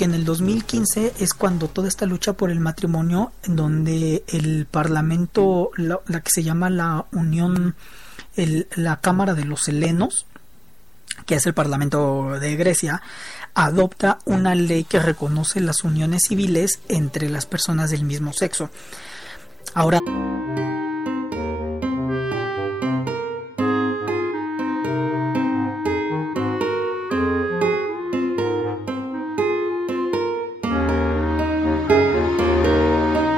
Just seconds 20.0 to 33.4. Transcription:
20.05 20.38 C2 medium
20.05 20.35 C4 medium
20.05 21.76 D#4 medium
20.44 20.65 C3 medium
20.57 20.86 G4 medium
21.06 21.21 C4 medium
21.32 21.53 D#2 medium
21.32 21.61 A#4 medium
21.56 21.78 D#2 medium
21.82 22.11 C4 medium
21.95 22.26 C3 medium
22.07 23.29 G4 loud
22.31 22.43 A#2 medium
22.31 22.61 G4 medium
22.57 22.68 G2 medium
22.81 23.03 C3 medium
22.81 22.97 C4 medium
23.07 23.36 A#4 medium
23.57 23.90 G#2 medium
23.57 23.88 C4 medium
23.57 24.09 G#4 loud
23.96 24.17 G#2 medium
24.07 24.33 F4 medium
24.07 24.37 G#4 medium
24.33 26.32 D#4 medium
24.59 24.74 C4 medium
24.83 25.05 C3 medium
24.83 25.14 A#4 medium
25.09 25.30 C3 medium
25.35 25.64 C4 medium
25.47 25.79 G#2 medium
25.85 25.96 F2 medium
25.85 26.15 G#4 medium
26.10 26.21 D#3 medium
26.35 26.56 G#2 medium
26.35 26.50 C4 medium
26.35 27.12 F#4 medium
26.61 26.90 A#4 medium
27.10 27.43 F2 medium
27.10 27.41 C4 medium
27.10 27.63 G#4 medium
27.49 27.70 F3 medium
27.61 27.87 F#4 medium
27.61 27.91 G#4 medium
27.88 28.82 F4 medium
28.13 28.27 C4 medium
28.37 28.59 G#2 medium
28.37 28.67 A#4 medium
28.63 28.73 G#2 medium
28.87 29.17 C4 medium
29.13 29.40 D#4 medium
29.38 29.89 F4 medium
29.38 29.67 G#4 medium
29.88 30.03 C4 medium
29.88 30.36 F4 medium
30.13 30.42 A#4 medium
30.63 31.49 D#2 loud
30.63 33.38 C#3 medium
30.63 33.38 F#3 medium
30.63 30.78 A#3 medium
30.63 31.11 C#4 medium
30.63 33.38 D#4 medium
30.89 31.18 A#4 medium
31.14 31.90 D#4 medium
31.39 31.68 D#4 medium
31.64 31.75 D#2 medium
31.88 32.00 F#2 medium
31.88 32.15 C#4 medium
31.88 32.19 G#4 medium
32.14 32.25 D#2 medium
32.14 32.66 F4 loud
32.39 33.23 D#2 loud
32.39 32.53 A#3 medium
32.64 33.38 D#4 loud
32.64 32.93 A#4 medium
33.15 33.38 D#4 medium

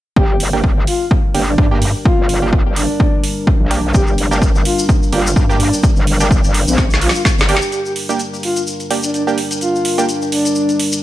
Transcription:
0.16 0.38 G1 medium
0.16 7.68 G3 medium
0.16 7.68 D4 medium
0.16 0.25 G4 medium
0.16 7.68 A#4 medium
0.16 kick loud
0.30 0.36 G4 medium
0.40 0.86 G1 medium
0.40 open hi-hat medium
0.53 0.65 A#3 medium
0.53 0.65 D4 medium
0.53 0.65 G4 medium
0.64 kick medium
0.87 1.05 F4 medium
0.87 open hi-hat loud
1.11 kick loud
1.34 1.57 G1 medium
1.34 1.43 A#3 medium
1.34 1.43 D4 medium
1.34 1.43 G4 medium
1.34 open hi-hat loud
1.48 1.55 D4 medium
1.58 1.93 G2 loud
1.58 1.67 D4 medium
1.58 kick loud
1.71 1.83 A#3 medium
1.71 1.83 D4 medium
1.71 1.83 G4 medium
1.82 open hi-hat loud
2.05 2.53 F4 medium
2.05 kick loud
2.19 2.64 G1 loud
2.29 open hi-hat loud
2.42 2.49 A#3 medium
2.42 2.49 D4 medium
2.42 2.49 G4 medium
2.53 kick medium
2.66 2.88 G1 medium
2.76 3.23 D4 medium
2.76 open hi-hat loud
3.00 kick loud
3.24 open hi-hat loud
3.47 kick loud
3.61 3.82 A#1 medium
3.71 3.80 A#3 medium
3.71 3.80 D4 medium
3.71 3.80 G4 medium
3.71 open hi-hat loud
3.84 3.93 A#1 loud
3.94 4.16 G1 medium
3.94 4.03 G4 medium
3.94 kick loud
3.94 shaker medium
4.07 4.14 G4 medium
4.07 shaker soft
4.18 4.64 G1 medium
4.18 open hi-hat loud
4.31 4.43 A#3 medium
4.31 4.43 D4 medium
4.31 4.43 G4 medium
4.31 shaker medium
4.42 kick loud
4.42 shaker medium
4.55 shaker soft
4.65 4.83 F4 medium
4.65 open hi-hat loud
4.79 shaker medium
4.89 kick loud
4.89 shaker medium
5.03 shaker soft
5.13 5.35 G1 medium
5.13 5.21 A#3 medium
5.13 5.21 D4 medium
5.13 5.21 F4 medium
5.13 5.21 G4 medium
5.13 open hi-hat loud
5.26 5.32 F4 medium
5.26 shaker medium
5.36 5.71 G2 medium
5.36 kick loud
5.36 shaker medium
5.49 5.61 A#3 medium
5.49 5.61 D4 medium
5.49 5.61 G4 medium
5.49 shaker soft
5.60 5.78 D4 medium
5.60 open hi-hat loud
5.73 shaker medium
5.83 kick loud
5.83 shaker medium
5.96 6.42 G1 loud
5.96 shaker soft
6.07 open hi-hat loud
6.20 6.27 A#3 medium
6.20 6.27 D4 medium
6.20 6.27 G4 medium
6.20 shaker medium
6.31 kick loud
6.31 shaker medium
6.44 6.65 G1 medium
6.44 shaker soft
6.54 open hi-hat loud
6.67 7.13 A#1 loud
6.67 6.84 C4 medium
6.67 shaker medium
6.78 kick loud
6.78 snare medium
6.78 shaker medium
6.90 snare medium
6.90 shaker soft
7.01 7.10 F4 medium
7.01 open hi-hat loud
7.09 snare medium
7.15 7.22 F4 medium
7.15 shaker medium
7.25 kick loud
7.25 snare medium
7.25 shaker medium
7.38 7.60 G1 medium
7.38 snare medium
7.38 shaker soft
7.49 7.58 A#3 medium
7.49 7.58 D4 medium
7.49 7.58 G4 medium
7.49 7.72 G4 medium
7.49 open hi-hat loud
7.57 snare loud
7.62 shaker medium
7.72 11.02 G3 medium
7.72 11.02 D4 medium
7.72 7.81 G4 medium
7.72 11.02 A#4 medium
7.72 closed hi-hat medium
7.72 shaker medium
7.85 7.92 G4 medium
7.85 shaker soft
7.96 open hi-hat loud
8.09 8.21 A#3 medium
8.09 8.21 D4 medium
8.09 8.21 G4 loud
8.09 closed hi-hat medium
8.09 shaker medium
8.19 closed hi-hat medium
8.19 shaker medium
8.34 shaker soft
8.43 8.62 F4 medium
8.43 open hi-hat loud
8.56 closed hi-hat medium
8.56 shaker medium
8.67 shaker medium
8.80 closed hi-hat soft
8.80 shaker soft
8.90 8.99 A#3 medium
8.90 8.99 D4 medium
8.90 8.99 G4 medium
8.90 open hi-hat loud
9.03 9.10 D4 medium
9.03 closed hi-hat medium
9.03 shaker medium
9.14 9.23 D4 medium
9.14 closed hi-hat medium
9.14 shaker medium
9.27 9.39 A#3 medium
9.27 9.39 D4 medium
9.27 9.39 G4 medium
9.27 shaker soft
9.38 open hi-hat loud
9.51 closed hi-hat medium
9.51 shaker medium
9.61 10.09 F4 medium
9.61 closed hi-hat medium
9.61 shaker medium
9.75 shaker soft
9.85 open hi-hat loud
9.98 10.05 A#3 medium
9.98 10.05 D4 medium
9.98 10.05 G4 medium
9.98 closed hi-hat medium
9.98 shaker medium
10.09 closed hi-hat medium
10.09 shaker medium
10.22 shaker soft
10.32 10.80 D4 medium
10.32 open hi-hat loud
10.45 closed hi-hat soft
10.45 shaker medium
10.55 shaker medium
10.69 closed hi-hat soft
10.69 shaker soft
10.79 open hi-hat loud
10.92 closed hi-hat medium
10.92 shaker medium

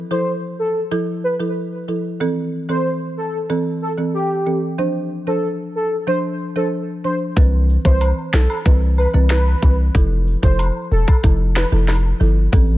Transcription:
0.11 0.27 F3 medium
0.11 0.27 E4 medium
0.11 0.27 A4 medium
0.11 0.32 C5 medium
0.59 0.80 A4 medium
0.91 1.07 F3 loud
0.91 1.07 E4 medium
0.91 1.07 A4 loud
1.24 1.34 B4 medium
1.40 1.84 F3 medium
1.40 1.84 E4 medium
1.40 1.85 A4 medium
1.88 2.18 F3 medium
1.88 2.18 E4 medium
1.88 2.18 A4 medium
2.20 2.36 E3 loud
2.20 2.36 C4 medium
2.20 2.36 A4 loud
2.69 2.85 E3 medium
2.69 2.85 C4 medium
2.69 2.85 A4 medium
2.69 2.90 C5 medium
3.17 3.38 A4 medium
3.49 3.65 E3 medium
3.49 3.65 C4 medium
3.49 3.66 A4 loud
3.82 3.92 A4 medium
3.98 4.14 E3 medium
3.98 4.14 C4 medium
3.98 4.14 A4 medium
4.14 4.60 G4 loud
4.46 4.62 E3 medium
4.46 4.62 C4 medium
4.46 4.62 A4 medium
4.78 4.94 F3 loud
4.78 4.94 D4 medium
4.78 4.95 C5 loud
5.27 5.43 F3 medium
5.27 5.43 D4 medium
5.27 5.48 A4 medium
5.27 5.43 C5 medium
5.75 5.96 A4 medium
6.07 6.23 F3 loud
6.07 6.23 D4 medium
6.07 6.18 C5 loud
6.07 6.23 C5 loud
6.56 7.00 F3 medium
6.56 7.01 D4 medium
6.56 6.67 A4 medium
6.56 7.01 C5 medium
7.04 7.34 F3 medium
7.04 7.34 D4 medium
7.04 7.15 C5 medium
7.04 7.34 C5 medium
7.36 7.78 C2 loud
7.36 7.52 E3 medium
7.36 7.52 C4 medium
7.36 7.53 B4 loud
7.36 kick loud
7.36 closed hi-hat medium
7.69 cabasa medium
7.85 8.12 C2 medium
7.85 8.01 E3 medium
7.85 8.01 C4 medium
7.85 8.01 B4 medium
7.85 8.06 C5 medium
7.85 kick medium
8.01 closed hi-hat medium
8.01 high woodblock medium
8.33 8.47 B1 loud
8.33 8.55 A4 medium
8.33 finger snap loud
8.33 snare loud
8.33 cabasa medium
8.50 high woodblock medium
8.65 9.07 C2 medium
8.65 8.81 E3 medium
8.65 8.81 C4 medium
8.65 8.82 B4 loud
8.65 kick loud
8.65 closed hi-hat medium
8.98 9.08 B4 medium
8.98 cabasa medium
8.98 high woodblock medium
9.14 9.55 C2 medium
9.14 9.58 E3 medium
9.14 9.59 C4 medium
9.14 9.59 B4 medium
9.30 9.76 B4 medium
9.30 finger snap medium
9.30 snare loud
9.30 closed hi-hat medium
9.30 high woodblock medium
9.62 9.90 C2 medium
9.62 9.92 E3 medium
9.62 9.92 C4 medium
9.62 9.92 B4 medium
9.62 kick loud
9.62 cabasa medium
9.95 10.36 F1 loud
9.95 10.10 F3 medium
9.95 10.11 E4 medium
9.95 10.11 A4 loud
9.95 kick loud
9.95 closed hi-hat medium
10.27 cabasa medium
10.43 10.70 F1 loud
10.43 10.59 F3 medium
10.43 10.59 E4 medium
10.43 10.59 A4 medium
10.43 10.64 C5 medium
10.43 kick medium
10.59 closed hi-hat medium
10.59 high woodblock medium
10.91 11.05 E1 medium
10.91 11.13 A4 medium
10.91 cabasa medium
11.08 kick loud
11.08 high woodblock medium
11.24 11.65 F1 loud
11.24 11.39 F3 loud
11.24 11.40 E4 medium
11.24 11.40 A4 loud
11.24 kick loud
11.24 closed hi-hat medium
11.56 11.67 B4 medium
11.56 finger snap loud
11.56 snare loud
11.56 cabasa medium
11.56 high woodblock medium
11.72 12.13 F1 loud
11.72 12.17 F3 medium
11.72 12.17 E4 medium
11.72 12.17 A4 medium
11.88 snare medium
11.88 closed hi-hat medium
11.88 high woodblock medium
12.20 12.48 G1 medium
12.20 12.50 F3 medium
12.20 12.50 E4 medium
12.20 12.50 A4 medium
12.20 cabasa medium
12.52 12.77 A1 loud
12.52 12.68 E3 loud
12.52 12.69 C4 medium
12.52 12.69 A4 loud
12.52 kick loud
12.52 closed hi-hat medium

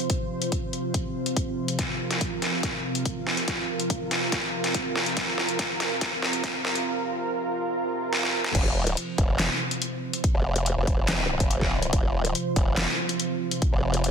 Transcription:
0.00 8.51 C3 medium
0.00 8.51 F3 medium
0.00 8.51 F4 medium
0.00 1.75 C5 medium
0.10 kick loud
0.10 closed hi-hat medium
0.42 closed hi-hat medium
0.52 kick loud
0.52 closed hi-hat medium
0.73 closed hi-hat soft
0.94 kick loud
0.94 closed hi-hat medium
1.26 closed hi-hat soft
1.37 kick loud
1.37 closed hi-hat medium
1.68 closed hi-hat soft
1.79 8.51 A#4 medium
1.79 kick loud
1.79 snare soft
1.79 closed hi-hat medium
2.11 snare soft
2.11 closed hi-hat medium
2.21 kick loud
2.21 closed hi-hat medium
2.42 snare medium
2.42 closed hi-hat soft
2.63 kick loud
2.63 snare medium
2.63 closed hi-hat medium
2.95 closed hi-hat medium
3.05 kick loud
3.05 closed hi-hat medium
3.27 snare medium
3.37 closed hi-hat medium
3.48 kick loud
3.48 snare medium
3.48 closed hi-hat medium
3.80 closed hi-hat medium
3.90 kick loud
3.90 closed hi-hat medium
4.11 snare medium
4.11 closed hi-hat medium
4.32 kick loud
4.32 snare medium
4.32 closed hi-hat medium
4.64 snare medium
4.64 closed hi-hat medium
4.74 kick loud
4.74 closed hi-hat medium
4.96 snare medium
5.06 closed hi-hat medium
5.17 kick loud
5.17 snare medium
5.17 closed hi-hat medium
5.38 snare medium
5.49 closed hi-hat medium
5.59 kick loud
5.59 snare medium
5.59 closed hi-hat medium
5.80 snare medium
5.80 closed hi-hat medium
6.01 kick loud
6.01 snare medium
6.01 closed hi-hat medium
6.22 snare medium
6.33 closed hi-hat medium
6.44 kick loud
6.44 snare medium
6.44 closed hi-hat medium
6.65 snare medium
6.75 closed hi-hat medium
8.13 snare medium
8.23 snare medium
8.44 snare medium
8.55 8.95 F1 loud
8.55 14.11 C3 medium
8.55 14.11 F3 medium
8.55 14.11 F4 medium
8.55 14.11 C5 medium
8.55 kick loud
8.55 closed hi-hat medium
8.55 crash loud
8.87 closed hi-hat medium
8.97 closed hi-hat medium
9.18 9.48 F1 loud
9.18 kick loud
9.18 closed hi-hat medium
9.39 snare loud
9.39 clap medium
9.39 closed hi-hat medium
9.71 closed hi-hat medium
9.82 closed hi-hat medium
10.13 closed hi-hat medium
10.24 kick loud
10.24 closed hi-hat medium
10.35 10.75 F1 loud
10.56 closed hi-hat medium
10.66 closed hi-hat medium
10.77 11.38 F1 loud
10.87 kick loud
10.87 closed hi-hat medium
11.08 snare loud
11.08 clap loud
11.08 closed hi-hat medium
11.40 11.91 F1 medium
11.40 kick loud
11.40 closed hi-hat medium
11.51 closed hi-hat medium
11.61 kick medium
11.61 snare soft
11.82 closed hi-hat medium
11.93 12.33 F1 loud
11.93 kick loud
11.93 closed hi-hat medium
12.25 closed hi-hat medium
12.35 closed hi-hat medium
12.56 12.86 F1 loud
12.56 kick loud
12.56 closed hi-hat medium
12.77 snare loud
12.77 clap medium
12.77 closed hi-hat medium
13.09 closed hi-hat medium
13.20 closed hi-hat medium
13.51 closed hi-hat medium
13.62 kick loud
13.62 closed hi-hat medium
13.73 14.11 F1 loud
13.94 closed hi-hat medium
14.04 closed hi-hat medium

